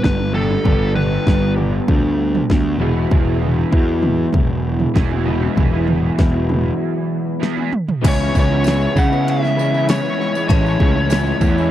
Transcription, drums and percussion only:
0.04 kick, snare, mid tom
0.19 mid tom
0.34 floor tom
0.50 mid tom
0.65 kick, floor tom
0.96 floor tom
1.27 kick, snare
1.58 floor tom
1.88 kick, floor tom
2.35 floor tom
2.50 kick, snare, mid tom
2.81 floor tom
3.11 kick, floor tom
3.42 floor tom
3.73 kick
4.02 floor tom, mid tom
4.33 kick, floor tom
4.79 floor tom
4.96 kick, snare, mid tom
5.11 mid tom
5.26 floor tom
5.41 mid tom
5.57 kick, floor tom
5.87 floor tom
6.19 kick, snare
6.49 floor tom, mid tom
7.43 snare
7.57 mid tom
7.72 mid tom
7.88 floor tom
8.04 kick, crash, ride bell, tambourine
8.19 tambourine
8.35 kick, tambourine
8.64 snare, ride bell, tambourine
8.80 tambourine
8.97 kick, tambourine
9.13 tambourine
9.28 ride bell, tambourine
9.44 snare, tambourine
9.59 tambourine
9.74 tambourine
9.89 snare, ride bell, tambourine
10.06 tambourine
10.21 snare, tambourine
10.35 tambourine
10.50 kick, ride bell, tambourine
10.66 tambourine
10.80 kick
11.10 snare, ride bell, tambourine
11.26 tambourine
11.41 kick, tambourine
11.58 tambourine

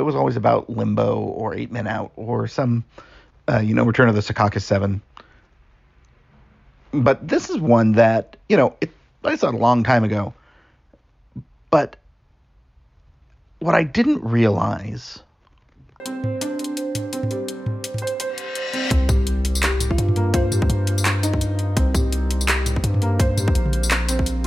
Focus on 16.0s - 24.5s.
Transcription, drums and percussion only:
16.06 closed hi-hat
16.24 mid tom
16.41 closed hi-hat
16.59 closed hi-hat
16.64 closed hi-hat
16.77 closed hi-hat
16.95 closed hi-hat, mid tom
17.13 closed hi-hat
17.23 mid tom
17.31 closed hi-hat
17.48 closed hi-hat
17.66 mid tom
17.84 closed hi-hat
17.94 mid tom
17.98 closed hi-hat
18.07 closed hi-hat
18.20 closed hi-hat
18.38 closed hi-hat
18.55 closed hi-hat
18.73 closed hi-hat
18.91 kick, closed hi-hat
19.09 kick, mid tom, tambourine
19.27 closed hi-hat
19.45 closed hi-hat
19.55 tambourine
19.63 clap, closed hi-hat
19.80 closed hi-hat, mid tom, tambourine
19.91 kick
19.98 closed hi-hat
20.08 mid tom
20.16 closed hi-hat
20.34 kick, closed hi-hat
20.52 mid tom, tambourine
20.62 kick
20.70 closed hi-hat
20.87 closed hi-hat
20.98 tambourine
21.05 clap, closed hi-hat
21.23 closed hi-hat, tambourine
21.33 kick
21.41 closed hi-hat, tambourine
21.59 closed hi-hat
21.77 kick, closed hi-hat
21.95 kick, mid tom, tambourine
22.12 closed hi-hat
22.31 closed hi-hat
22.41 tambourine
22.48 clap, closed hi-hat
22.66 closed hi-hat, mid tom, tambourine
22.76 kick
22.84 closed hi-hat
22.94 mid tom
23.02 closed hi-hat
23.20 kick, closed hi-hat
23.37 mid tom, tambourine
23.48 kick
23.55 closed hi-hat
23.66 mid tom
23.73 closed hi-hat
23.83 tambourine
23.91 clap, closed hi-hat
24.09 closed hi-hat, tambourine
24.19 kick
24.26 closed hi-hat, tambourine

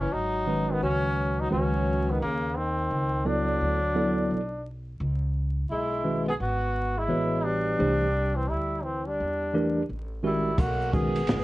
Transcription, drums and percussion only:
10.58 kick, ride, shaker
10.81 shaker
10.93 kick, high conga, shaker
11.16 ride, shaker
11.27 snare, hi-hat pedal, ride, high conga, low conga, shaker

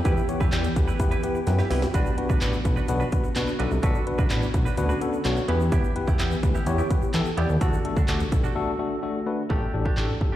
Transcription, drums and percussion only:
0.05 kick, closed hi-hat, shaker
0.17 shaker
0.29 closed hi-hat, shaker
0.40 kick, shaker
0.52 clap, closed hi-hat, shaker
0.64 closed hi-hat, shaker
0.76 kick, closed hi-hat, shaker
0.88 shaker
1.00 kick, closed hi-hat, shaker
1.12 closed hi-hat, shaker
1.23 closed hi-hat, shaker
1.35 shaker
1.47 snare, closed hi-hat, shaker
1.59 snare, shaker
1.70 snare, open hi-hat, shaker
1.82 snare, shaker
1.94 kick, closed hi-hat, shaker
2.06 shaker
2.18 closed hi-hat
2.29 kick, shaker
2.41 clap, closed hi-hat, shaker
2.53 shaker
2.65 kick, closed hi-hat, shaker
2.77 shaker
2.88 closed hi-hat, shaker
3.00 shaker
3.12 kick, closed hi-hat, shaker
3.24 shaker
3.36 clap, closed hi-hat, shaker
3.48 shaker
3.60 closed hi-hat
3.71 shaker
3.83 kick, closed hi-hat, shaker
3.95 shaker
4.07 closed hi-hat
4.18 kick, shaker
4.30 clap, closed hi-hat, shaker
4.42 shaker
4.54 kick, closed hi-hat, shaker
4.66 shaker
4.77 closed hi-hat, shaker
4.89 shaker
5.01 closed hi-hat, shaker
5.13 shaker
5.25 clap, closed hi-hat, shaker
5.37 shaker
5.48 closed hi-hat
5.60 shaker
5.72 kick, closed hi-hat, shaker
5.84 shaker
5.96 closed hi-hat
6.08 kick, shaker
6.19 clap, closed hi-hat, shaker
6.31 shaker
6.43 kick, closed hi-hat, shaker
6.55 shaker
6.66 closed hi-hat, shaker
6.78 shaker
6.90 kick, closed hi-hat, shaker
7.02 shaker
7.14 clap, closed hi-hat, shaker
7.25 shaker
7.38 closed hi-hat
7.49 shaker
7.61 kick, closed hi-hat, shaker
7.73 shaker
7.85 closed hi-hat
7.96 kick, shaker
8.08 clap, closed hi-hat, shaker
8.20 closed hi-hat, shaker
8.32 kick, closed hi-hat, shaker
8.44 shaker
9.50 kick
9.86 kick
9.97 clap
10.21 kick

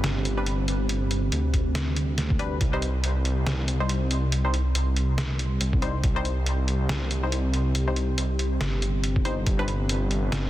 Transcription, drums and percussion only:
0.04 snare, closed hi-hat
0.25 closed hi-hat
0.46 closed hi-hat
0.68 closed hi-hat
0.89 closed hi-hat
1.11 closed hi-hat
1.32 closed hi-hat
1.54 kick, closed hi-hat
1.75 snare, closed hi-hat
1.96 closed hi-hat
2.18 snare, closed hi-hat
2.30 kick
2.39 closed hi-hat
2.61 kick, closed hi-hat
2.82 closed hi-hat
3.04 closed hi-hat
3.25 closed hi-hat
3.47 snare, closed hi-hat
3.68 closed hi-hat
3.89 closed hi-hat
4.11 closed hi-hat
4.32 closed hi-hat
4.54 closed hi-hat
4.75 closed hi-hat
4.96 closed hi-hat
5.18 snare, closed hi-hat
5.39 closed hi-hat
5.61 closed hi-hat
5.73 kick
5.82 closed hi-hat
6.04 kick, closed hi-hat
6.25 closed hi-hat
6.46 closed hi-hat
6.68 closed hi-hat
6.89 snare, closed hi-hat
7.11 closed hi-hat
7.32 closed hi-hat
7.54 closed hi-hat
7.75 closed hi-hat
7.96 closed hi-hat
8.18 closed hi-hat
8.39 closed hi-hat
8.61 snare, closed hi-hat
8.82 closed hi-hat
9.04 closed hi-hat
9.16 kick
9.25 closed hi-hat
9.46 kick, closed hi-hat
9.68 closed hi-hat
9.89 closed hi-hat
10.11 closed hi-hat
10.32 snare, closed hi-hat

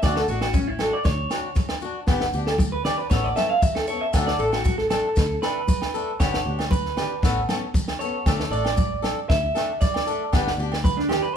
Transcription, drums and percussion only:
0.03 kick, snare, muted conga, low agogo, maracas
0.16 snare, maracas
0.28 maracas
0.41 snare, low agogo
0.54 kick, high conga, maracas
0.79 snare, high conga, low agogo, maracas
1.04 kick, snare, muted conga, maracas
1.30 snare, muted conga, low agogo, maracas
1.55 kick, snare, high conga, maracas
1.69 snare, low agogo
1.81 muted conga, maracas
2.07 kick, snare, muted conga, low agogo, maracas
2.21 snare
2.33 maracas
2.47 snare, low agogo
2.58 kick, high conga, maracas
2.85 snare, low conga, low agogo, maracas
2.99 maracas
3.11 kick, snare, muted conga, maracas
3.25 maracas
3.37 snare, muted conga, high conga, low agogo, maracas
3.62 kick, high conga, low conga, maracas
3.76 snare, low agogo
3.87 muted conga, maracas
4.13 kick, snare, muted conga, low agogo, maracas
4.28 snare
4.39 maracas
4.52 snare, low agogo, maracas
4.64 kick, high conga, maracas
4.78 snare
4.90 snare, high conga, low agogo, maracas
5.16 kick, snare, muted conga, maracas
5.43 snare, muted conga, low agogo, maracas
5.68 kick, high conga, maracas
5.82 snare, low agogo
5.95 muted conga, maracas
6.20 kick, snare, muted conga, low agogo, maracas
6.34 snare, maracas
6.59 snare, low agogo, maracas
6.71 kick, high conga, maracas
6.85 snare
6.97 snare, low conga, low agogo, maracas
7.23 kick, snare, muted conga, maracas
7.49 snare, muted conga, high conga, low agogo, maracas
7.74 kick, high conga, low conga, maracas
7.88 snare, low agogo
8.01 muted conga, maracas
8.26 kick, snare, muted conga, low agogo, maracas
8.40 snare, maracas
8.52 maracas
8.65 snare, low agogo
8.77 kick, high conga, maracas
9.04 snare, high conga, low agogo, maracas
9.30 kick, snare, muted conga, maracas
9.56 snare, low agogo, maracas
9.81 kick, snare, high conga, maracas
9.94 snare, low agogo
10.06 muted conga, maracas
10.33 kick, snare, muted conga, low agogo, maracas
10.47 snare
10.59 maracas
10.72 snare, low agogo
10.84 kick, high conga, maracas
10.99 snare
11.09 snare, low conga, low agogo, maracas
11.24 maracas

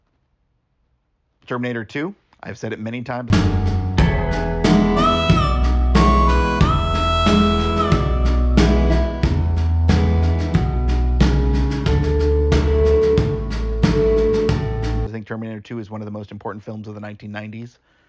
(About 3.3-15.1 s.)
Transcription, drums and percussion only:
3.33 snare, hi-hat pedal
3.66 snare
3.98 kick, snare
4.31 snare
4.64 snare, hi-hat pedal
4.97 snare
5.30 kick, snare
5.63 snare
5.95 snare, hi-hat pedal
6.28 snare
6.61 kick, snare
6.94 snare
7.26 snare, hi-hat pedal
7.59 snare
7.76 snare
7.92 kick, snare
8.25 snare
8.57 snare, hi-hat pedal
8.91 snare
9.23 kick, snare
9.56 snare
9.89 kick, snare, hi-hat pedal
10.22 snare
10.39 snare
10.55 kick, snare
10.88 snare
11.21 kick, snare, hi-hat pedal
11.53 snare
11.70 snare
11.86 kick, snare
12.03 snare
12.19 snare
12.52 kick, snare, hi-hat pedal
12.85 snare
13.01 snare
13.17 kick, snare
13.50 snare
13.83 kick, snare, hi-hat pedal
14.16 snare
14.33 snare
14.49 kick, snare
14.82 snare

